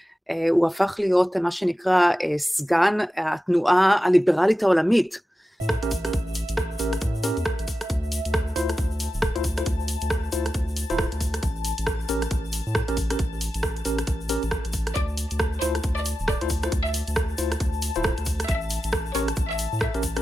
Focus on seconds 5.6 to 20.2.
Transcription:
Already playing: E5
5.61 A2, shaker
5.69 kick, cross-stick, shaker
5.83 A1 C#4 G4 A#4, closed hi-hat, shaker
5.91 kick, open hi-hat, shaker
6.05 C#4 G4 A#4, cross-stick, closed hi-hat, shaker
6.13 A1, kick, closed hi-hat, shaker
6.27 shaker
6.34 open hi-hat, shaker
6.48 A1, closed hi-hat, shaker
6.57 kick, cross-stick, shaker
6.71 shaker
6.79 A1 C#4 G4 A#4, open hi-hat, shaker
6.93 cross-stick, closed hi-hat, shaker
7.01 A2, kick, closed hi-hat, shaker
7.15 shaker
7.23 C#4 G4 A#4, open hi-hat, shaker
7.37 E2, closed hi-hat, shaker
7.45 kick, cross-stick, shaker
7.59 A1, closed hi-hat, shaker
7.68 kick, open hi-hat, shaker
7.81 cross-stick, closed hi-hat, shaker
7.89 D2 A5, kick, closed hi-hat, shaker
8.04 shaker
8.12 open hi-hat, shaker
8.25 D2, closed hi-hat, shaker
8.34 kick, cross-stick, shaker
8.47 shaker
8.56 D2 E4 F4 C5, open hi-hat, shaker
8.69 cross-stick, closed hi-hat, shaker
8.77 D2, kick, closed hi-hat, shaker
8.91 shaker
9.00 open hi-hat, shaker
9.13 D1, shaker
9.22 kick, cross-stick, shaker
9.35 D2 E4 F4 C5, closed hi-hat, shaker
9.44 kick, open hi-hat, shaker
9.57 E4 F4 C5, cross-stick, closed hi-hat, shaker
9.66 D2, kick, closed hi-hat, shaker
9.80 shaker
9.88 open hi-hat, shaker
10.01 D2, closed hi-hat, shaker
10.10 kick, cross-stick, shaker
10.24 shaker
10.32 D2 E4 F4 C5, open hi-hat, shaker
10.45 cross-stick, closed hi-hat, shaker
10.54 D2, kick, closed hi-hat, shaker
10.68 shaker
10.76 open hi-hat, shaker
10.90 D1 E4 F4 C5, closed hi-hat, shaker
10.98 kick, cross-stick, shaker
11.12 D2, closed hi-hat, shaker
11.20 kick, open hi-hat, shaker
11.34 cross-stick, closed hi-hat, shaker
11.43 A1, kick, closed hi-hat, shaker
11.56 shaker
11.65 open hi-hat, shaker
11.78 A1, closed hi-hat, shaker
11.87 kick, cross-stick, shaker
12.00 shaker
12.09 A1 C#4 G4 A#4, open hi-hat, shaker
12.22 cross-stick, closed hi-hat, shaker
12.31 A1, kick, closed hi-hat, shaker
12.45 shaker
12.52 open hi-hat, shaker
12.66 A2, shaker
12.75 kick, cross-stick, shaker
12.88 A1 C#4 G4 A#4, closed hi-hat, shaker
12.97 kick, open hi-hat, shaker
13.10 C#4 G4 A#4, cross-stick, closed hi-hat, shaker
13.19 A1, kick, closed hi-hat, shaker
13.33 shaker
13.41 open hi-hat, shaker
13.54 A1, closed hi-hat, shaker
13.63 kick, cross-stick, shaker
13.76 closed hi-hat, shaker
13.85 A1 C#4 G4 A#4, open hi-hat, shaker
13.98 cross-stick, closed hi-hat, shaker
14.07 A1, kick, closed hi-hat, shaker
14.21 shaker
14.29 C#4 G4 A#4, open hi-hat, shaker
14.42 A1, closed hi-hat, shaker
14.51 kick, cross-stick, shaker
14.65 A1, closed hi-hat, shaker
14.73 kick, open hi-hat, shaker
14.87 cross-stick, closed hi-hat, shaker
14.95 D2 D5 A5, kick, closed hi-hat, shaker
15.08 shaker
15.17 open hi-hat, shaker
15.31 D2, closed hi-hat, shaker
15.39 kick, cross-stick, shaker
15.53 shaker
15.62 D2 E4 F4 C5, open hi-hat, shaker
15.75 cross-stick, closed hi-hat, shaker
15.83 D2, kick, closed hi-hat, shaker
15.97 D5, shaker
16.05 open hi-hat, shaker
16.19 D1, shaker
16.28 D5, kick, cross-stick, shaker
16.41 D2 E4 F4 C5, closed hi-hat, shaker
16.49 kick, open hi-hat, shaker
16.63 E4 F4 C5, cross-stick, closed hi-hat, shaker
16.72 D2, kick, closed hi-hat, shaker
16.85 E5, shaker
16.94 open hi-hat, shaker
17.07 D2, closed hi-hat, shaker
17.16 kick, cross-stick, shaker
17.29 shaker
17.38 D2 E4 F4 C5, open hi-hat, shaker
17.52 cross-stick, closed hi-hat, shaker
17.60 D2, kick, closed hi-hat, shaker
17.73 shaker
17.82 open hi-hat, shaker
17.95 D1 E4 F4 C5, closed hi-hat, shaker
18.04 kick, cross-stick, shaker
18.17 D2, closed hi-hat, shaker
18.26 kick, open hi-hat, shaker
18.40 cross-stick, closed hi-hat, shaker
18.48 A1 E5, kick, closed hi-hat, shaker
18.61 shaker
18.70 open hi-hat, shaker
18.83 A1, closed hi-hat, shaker
18.92 kick, cross-stick, shaker
19.06 shaker
19.15 A1 C#4 G4 A#4 C#5, open hi-hat, shaker
19.28 cross-stick, closed hi-hat, shaker
19.36 A1, kick, closed hi-hat, shaker
19.50 E5, shaker
19.58 open hi-hat, shaker
19.72 A2, shaker
19.80 E5, kick, cross-stick, shaker
19.94 A1 C#4 G4 A#4, closed hi-hat, shaker
20.03 kick, open hi-hat, shaker
20.16 C#4 G4 A#4, cross-stick, closed hi-hat, shaker

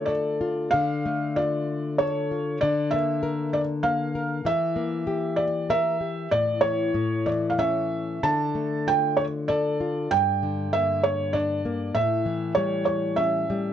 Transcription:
Already playing: D3 A3 F4
0.06 A4 D5
0.41 F4
0.71 D3 F5
1.06 A3
1.36 F4 D5
1.98 A4 C#5
2.31 F4
2.61 D3 D5
2.91 A#3 E5
3.23 A#4
3.53 D5
3.83 A#3 F5
4.15 A#4
4.45 E3 E5
4.76 A#3
5.07 G4
5.36 D5
5.70 A#4 E5
6.01 G4
6.31 A2 D5
6.61 E3 C#5
6.94 A2
7.26 E3 D5
7.50 F5
7.59 C#4 E5
8.23 D3 A5
8.55 A3
8.87 F4 G5
9.17 C#5
9.48 A4 D5
9.80 F4
10.11 G2 G5
10.43 D3
10.73 A#3 E5
11.03 C#5
11.33 D4 D5
11.65 A#3
11.95 A2 E5
12.26 E3
12.55 G3 C#5
12.85 C#5
13.16 C#4 E5
13.50 G3

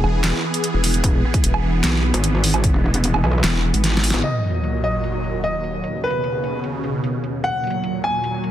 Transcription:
Already playing: E3 B3 G#4
0.04 E1, low woodblock
0.24 snare, clap, closed hi-hat
0.54 closed hi-hat
0.64 closed hi-hat
0.74 E1
0.84 open hi-hat
0.94 closed hi-hat
1.04 E1, kick, closed hi-hat
1.34 kick, closed hi-hat
1.44 E1, closed hi-hat
1.54 low woodblock
1.84 B1, snare, clap, closed hi-hat
2.14 G#1, closed hi-hat
2.24 closed hi-hat
2.44 open hi-hat
2.54 closed hi-hat, low woodblock
2.64 kick, closed hi-hat
2.74 E1
2.94 closed hi-hat
3.04 closed hi-hat
3.14 E1, low woodblock
3.24 B1, low woodblock
3.44 E1, snare, clap, closed hi-hat
3.74 G#1, closed hi-hat
3.84 snare, closed hi-hat
3.97 snare
4.04 open hi-hat
4.10 G#1, snare, closed hi-hat
4.24 D#2 A#2 F#3 D#5, closed hi-hat, crash, sub drop
4.44 closed hi-hat
4.47 closed hi-hat
4.50 closed hi-hat
4.64 closed hi-hat
4.84 D#5, closed hi-hat
5.04 closed hi-hat
5.24 closed hi-hat
5.44 D#5, closed hi-hat
5.64 closed hi-hat
5.84 B2 C#3, closed hi-hat
6.04 B4, closed hi-hat
6.07 closed hi-hat
6.10 closed hi-hat
6.24 closed hi-hat
6.44 closed hi-hat
6.64 closed hi-hat
6.84 closed hi-hat
7.04 closed hi-hat
7.24 closed hi-hat
7.44 A#2 F#3 F#5, closed hi-hat
7.64 closed hi-hat
7.67 closed hi-hat
7.70 closed hi-hat
7.84 closed hi-hat
8.04 G#5, closed hi-hat
8.24 closed hi-hat
8.44 closed hi-hat

